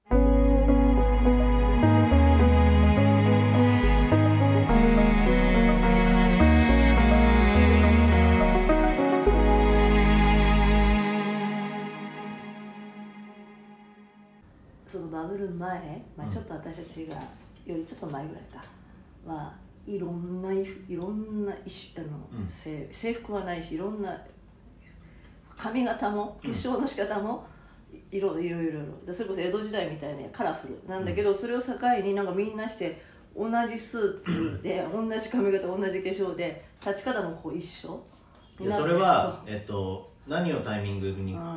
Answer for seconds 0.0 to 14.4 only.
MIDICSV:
0, 0, Header, 1, 6, 480
1, 0, Start_track
1, 0, Key_signature, 5, "minor"
1, 0, Tempo, 571429
1, 98, Time_signature, 4, 2, 24, 8
1, 12105, End_track
2, 0, Start_track
2, 0, Title_t, "Synth arpeggio sound"
2, 0, Program_c, 0, 84
2, 215, Note_on_c, 0, 68, 68
2, 293, Note_off_c, 0, 68, 0
2, 455, Note_on_c, 0, 71, 72
2, 533, Note_off_c, 0, 71, 0
2, 573, Note_on_c, 0, 75, 86
2, 621, Note_off_c, 0, 75, 0
2, 817, Note_on_c, 0, 68, 72
2, 894, Note_off_c, 0, 68, 0
2, 1056, Note_on_c, 0, 71, 78
2, 1133, Note_off_c, 0, 71, 0
2, 1175, Note_on_c, 0, 75, 105
2, 1222, Note_off_c, 0, 75, 0
2, 1417, Note_on_c, 0, 68, 73
2, 1493, Note_off_c, 0, 68, 0
2, 1655, Note_on_c, 0, 71, 74
2, 1733, Note_off_c, 0, 71, 0
2, 1775, Note_on_c, 0, 75, 93
2, 1822, Note_off_c, 0, 75, 0
2, 2012, Note_on_c, 0, 68, 82
2, 2091, Note_off_c, 0, 68, 0
2, 2254, Note_on_c, 0, 71, 75
2, 2332, Note_off_c, 0, 71, 0
2, 2375, Note_on_c, 0, 75, 96
2, 2422, Note_off_c, 0, 75, 0
2, 2614, Note_on_c, 0, 68, 71
2, 2692, Note_off_c, 0, 68, 0
2, 2855, Note_on_c, 0, 71, 77
2, 2933, Note_off_c, 0, 71, 0
2, 2976, Note_on_c, 0, 75, 97
2, 3023, Note_off_c, 0, 75, 0
2, 3216, Note_on_c, 0, 68, 73
2, 3293, Note_off_c, 0, 68, 0
2, 3459, Note_on_c, 0, 71, 84
2, 3534, Note_off_c, 0, 71, 0
2, 3575, Note_on_c, 0, 75, 91
2, 3622, Note_off_c, 0, 75, 0
2, 3819, Note_on_c, 0, 68, 72
2, 3894, Note_off_c, 0, 68, 0
2, 4056, Note_on_c, 0, 70, 78
2, 4133, Note_off_c, 0, 70, 0
2, 4178, Note_on_c, 0, 75, 97
2, 4224, Note_off_c, 0, 75, 0
2, 4419, Note_on_c, 0, 66, 83
2, 4495, Note_off_c, 0, 66, 0
2, 4657, Note_on_c, 0, 70, 80
2, 4733, Note_off_c, 0, 70, 0
2, 4777, Note_on_c, 0, 75, 96
2, 4823, Note_off_c, 0, 75, 0
2, 5017, Note_on_c, 0, 66, 76
2, 5094, Note_off_c, 0, 66, 0
2, 5256, Note_on_c, 0, 70, 75
2, 5333, Note_off_c, 0, 70, 0
2, 5374, Note_on_c, 0, 75, 105
2, 5421, Note_off_c, 0, 75, 0
2, 5615, Note_on_c, 0, 66, 70
2, 5693, Note_off_c, 0, 66, 0
2, 5854, Note_on_c, 0, 70, 82
2, 5932, Note_off_c, 0, 70, 0
2, 5974, Note_on_c, 0, 75, 96
2, 6021, Note_off_c, 0, 75, 0
2, 6214, Note_on_c, 0, 66, 78
2, 6292, Note_off_c, 0, 66, 0
2, 6457, Note_on_c, 0, 70, 80
2, 6533, Note_off_c, 0, 70, 0
2, 6577, Note_on_c, 0, 75, 106
2, 6623, Note_off_c, 0, 75, 0
2, 6818, Note_on_c, 0, 66, 81
2, 6894, Note_off_c, 0, 66, 0
2, 7059, Note_on_c, 0, 75, 69
2, 7134, Note_off_c, 0, 75, 0
2, 7180, Note_on_c, 0, 66, 102
2, 7293, Note_off_c, 0, 66, 0
2, 7300, Note_on_c, 0, 75, 85
2, 7375, Note_off_c, 0, 75, 0
2, 7420, Note_on_c, 0, 78, 75
2, 7495, Note_off_c, 0, 78, 0
2, 7663, Note_on_c, 0, 66, 104
2, 7706, Note_off_c, 0, 66, 0
2, 7784, Note_on_c, 0, 68, 89
2, 8004, Note_off_c, 0, 68, 0
2, 12105, End_track
3, 0, Start_track
3, 0, Title_t, "Upright piano"
3, 0, Program_c, 1, 0
3, 93, Note_on_c, 1, 59, 83
3, 425, Note_off_c, 1, 59, 0
3, 573, Note_on_c, 1, 61, 73
3, 739, Note_off_c, 1, 61, 0
3, 815, Note_on_c, 1, 59, 68
3, 981, Note_off_c, 1, 59, 0
3, 1052, Note_on_c, 1, 59, 78
3, 1384, Note_off_c, 1, 59, 0
3, 1533, Note_on_c, 1, 63, 78
3, 1700, Note_off_c, 1, 63, 0
3, 1772, Note_on_c, 1, 61, 66
3, 1939, Note_off_c, 1, 61, 0
3, 2011, Note_on_c, 1, 59, 86
3, 2343, Note_off_c, 1, 59, 0
3, 2493, Note_on_c, 1, 61, 74
3, 2659, Note_off_c, 1, 61, 0
3, 2736, Note_on_c, 1, 59, 69
3, 2902, Note_off_c, 1, 59, 0
3, 2973, Note_on_c, 1, 59, 78
3, 3304, Note_off_c, 1, 59, 0
3, 3458, Note_on_c, 1, 63, 82
3, 3623, Note_off_c, 1, 63, 0
3, 3697, Note_on_c, 1, 61, 68
3, 3862, Note_off_c, 1, 61, 0
3, 3941, Note_on_c, 1, 58, 92
3, 4270, Note_off_c, 1, 58, 0
3, 4419, Note_on_c, 1, 59, 78
3, 4584, Note_off_c, 1, 59, 0
3, 4658, Note_on_c, 1, 58, 72
3, 4823, Note_off_c, 1, 58, 0
3, 4898, Note_on_c, 1, 58, 80
3, 5228, Note_off_c, 1, 58, 0
3, 5377, Note_on_c, 1, 63, 80
3, 5542, Note_off_c, 1, 63, 0
3, 5617, Note_on_c, 1, 61, 75
3, 5782, Note_off_c, 1, 61, 0
3, 5859, Note_on_c, 1, 58, 98
3, 6189, Note_off_c, 1, 58, 0
3, 6340, Note_on_c, 1, 59, 85
3, 6504, Note_off_c, 1, 59, 0
3, 6580, Note_on_c, 1, 58, 79
3, 6744, Note_off_c, 1, 58, 0
3, 6823, Note_on_c, 1, 58, 79
3, 7151, Note_off_c, 1, 58, 0
3, 7300, Note_on_c, 1, 63, 89
3, 7464, Note_off_c, 1, 63, 0
3, 7543, Note_on_c, 1, 61, 77
3, 7706, Note_off_c, 1, 61, 0
3, 7783, Note_on_c, 1, 56, 78
3, 7815, Note_on_c, 1, 59, 77
3, 7849, Note_on_c, 1, 63, 74
3, 7883, Note_on_c, 1, 68, 71
3, 10293, Note_off_c, 1, 56, 0
3, 10325, Note_off_c, 1, 59, 0
3, 10359, Note_off_c, 1, 63, 0
3, 10393, Note_off_c, 1, 68, 0
3, 12105, End_track
4, 0, Start_track
4, 0, Title_t, "Cello"
4, 0, Program_c, 2, 42
4, 100, Note_on_c, 2, 61, 101
4, 580, Note_on_c, 2, 59, 92
4, 593, Note_off_c, 2, 61, 0
4, 1059, Note_off_c, 2, 59, 0
4, 1063, Note_on_c, 2, 59, 91
4, 1548, Note_on_c, 2, 58, 88
4, 1560, Note_off_c, 2, 59, 0
4, 2024, Note_on_c, 2, 56, 89
4, 2037, Note_off_c, 2, 58, 0
4, 2984, Note_on_c, 2, 59, 82
4, 2996, Note_off_c, 2, 56, 0
4, 3461, Note_off_c, 2, 59, 0
4, 3938, Note_on_c, 2, 56, 92
4, 4418, Note_on_c, 2, 54, 94
4, 4431, Note_off_c, 2, 56, 0
4, 4889, Note_off_c, 2, 54, 0
4, 4894, Note_on_c, 2, 54, 98
4, 5379, Note_on_c, 2, 58, 107
4, 5392, Note_off_c, 2, 54, 0
4, 5856, Note_off_c, 2, 58, 0
4, 5862, Note_on_c, 2, 56, 107
4, 6818, Note_on_c, 2, 54, 85
4, 6830, Note_off_c, 2, 56, 0
4, 7298, Note_off_c, 2, 54, 0
4, 7776, Note_on_c, 2, 56, 92
4, 10286, Note_off_c, 2, 56, 0
4, 12105, End_track
5, 0, Start_track
5, 0, Title_t, "String section"
5, 0, Program_c, 3, 48
5, 92, Note_on_c, 3, 56, 70
5, 92, Note_on_c, 3, 68, 81
5, 94, Note_on_c, 3, 47, 63
5, 94, Note_on_c, 3, 51, 74
5, 3902, Note_off_c, 3, 47, 0
5, 3902, Note_off_c, 3, 56, 0
5, 3902, Note_off_c, 3, 68, 0
5, 3943, Note_on_c, 3, 54, 70
5, 3943, Note_on_c, 3, 58, 74
5, 3944, Note_on_c, 3, 66, 92
5, 7743, Note_off_c, 3, 51, 0
5, 7747, Note_off_c, 3, 54, 0
5, 7747, Note_off_c, 3, 58, 0
5, 7747, Note_off_c, 3, 66, 0
5, 7777, Note_on_c, 3, 51, 91
5, 7778, Note_on_c, 3, 59, 77
5, 7780, Note_on_c, 3, 68, 99
5, 7781, Note_on_c, 3, 56, 78
5, 10287, Note_off_c, 3, 51, 0
5, 10288, Note_off_c, 3, 59, 0
5, 10290, Note_off_c, 3, 68, 0
5, 10291, Note_off_c, 3, 56, 0
5, 12105, End_track
6, 0, Start_track
6, 0, Title_t, "Analog synth bass"
6, 0, Program_c, 4, 38
6, 98, Note_on_c, 4, 32, 90
6, 1486, Note_off_c, 4, 32, 0
6, 1537, Note_on_c, 4, 44, 90
6, 1713, Note_off_c, 4, 44, 0
6, 1776, Note_on_c, 4, 39, 98
6, 2445, Note_off_c, 4, 39, 0
6, 2496, Note_on_c, 4, 44, 76
6, 3166, Note_off_c, 4, 44, 0
6, 3215, Note_on_c, 4, 32, 97
6, 3392, Note_off_c, 4, 32, 0
6, 3456, Note_on_c, 4, 44, 78
6, 3885, Note_off_c, 4, 44, 0
6, 3936, Note_on_c, 4, 27, 95
6, 5326, Note_off_c, 4, 27, 0
6, 5379, Note_on_c, 4, 39, 99
6, 5554, Note_off_c, 4, 39, 0
6, 5619, Note_on_c, 4, 34, 105
6, 6287, Note_off_c, 4, 34, 0
6, 6340, Note_on_c, 4, 39, 86
6, 7007, Note_off_c, 4, 39, 0
6, 7058, Note_on_c, 4, 27, 80
6, 7487, Note_off_c, 4, 27, 0
6, 7780, Note_on_c, 4, 32, 99
6, 9185, Note_off_c, 4, 32, 0
6, 12105, End_track
0, 0, End_of_file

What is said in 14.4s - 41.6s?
そのバブル前、まあ、うん。ちょっと私たちがよりちょっと前ぐらいかはいろんないいろんなあの、うん。制制服はないしいろんな髪型も化粧の仕方も、いろいろいろいろ。でそれこそ江戸時代みたいなカラフル。なんだけど、それを境になんかみんなして同じスーツで同じ髪型同じ化粧で立ち方もこう一緒。でそれは、えっと、何をタイミングにうん。